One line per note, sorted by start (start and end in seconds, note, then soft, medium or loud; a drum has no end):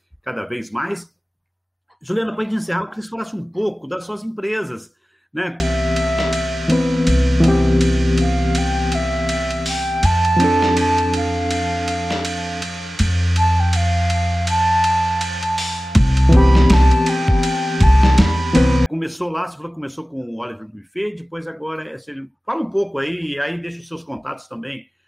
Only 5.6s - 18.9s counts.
5.60 7.04 C2 medium
5.60 6.64 E3 medium
5.60 6.65 B3 medium
5.60 6.67 C4 medium
5.60 6.68 G4 medium
5.60 6.71 E5 medium
5.96 ride medium
6.18 snare soft
6.33 ride medium
6.68 7.39 E3 medium
6.68 7.40 B3 medium
6.68 7.41 C4 medium
6.68 7.41 B4 medium
6.68 ride medium
7.07 10.00 C2 medium
7.07 ride medium
7.40 9.99 E3 medium
7.40 10.01 B3 medium
7.40 ride medium
7.46 10.02 C4 medium
7.46 10.03 G4 medium
7.81 ride medium
8.18 8.59 F5 medium
8.18 ride medium
8.55 8.96 G5 medium
8.55 ride medium
8.92 9.67 E5 medium
8.92 ride medium
9.29 ride medium
9.50 ride soft
9.66 10.06 G5 medium
9.66 open hi-hat medium
10.03 12.96 F2 medium
10.03 10.78 A5 loud
10.03 ride medium
10.25 ride soft
10.37 12.57 F3 medium
10.37 12.58 C4 medium
10.37 ride medium
10.42 12.59 D4 medium
10.42 12.61 A4 medium
10.62 snare medium
10.77 11.13 A5 medium
10.77 ride medium
10.98 ride soft
11.13 12.59 F5 medium
11.13 ride medium
11.51 ride medium
11.88 ride medium
12.10 snare soft
12.25 ride medium
12.62 ride medium
12.99 15.93 F2 medium
12.99 ride medium
13.36 13.61 A5 medium
13.36 ride medium
13.59 13.77 G5 medium
13.73 14.48 F5 medium
13.73 ride medium
14.10 ride medium
14.47 15.56 A5 loud
14.47 ride medium
14.84 ride medium
15.21 ride medium
15.43 ride soft
15.58 open hi-hat medium
15.95 16.67 C2 medium
15.95 kick loud
15.95 ride medium
16.17 ride soft
16.29 18.49 E3 medium
16.29 18.51 B3 medium
16.29 kick medium
16.29 ride medium
16.34 18.52 C4 medium
16.34 18.53 G4 loud
16.34 16.74 B5 loud
16.55 snare medium
16.70 16.89 C2 loud
16.70 17.11 A5 loud
16.70 snare loud
16.70 ride medium
16.91 ride soft
17.06 17.84 G5 loud
17.06 ride medium
17.28 kick medium
17.43 ride medium
17.80 18.14 C2 medium
17.80 18.21 A5 medium
17.80 kick loud
17.80 ride medium
18.03 snare medium
18.18 18.51 E2 medium
18.18 18.77 B5 medium
18.18 snare loud
18.18 ride medium
18.53 18.86 C2 medium
18.53 18.86 E3 medium
18.53 18.86 B3 medium
18.53 18.86 C4 medium
18.53 18.86 B4 loud
18.53 ride medium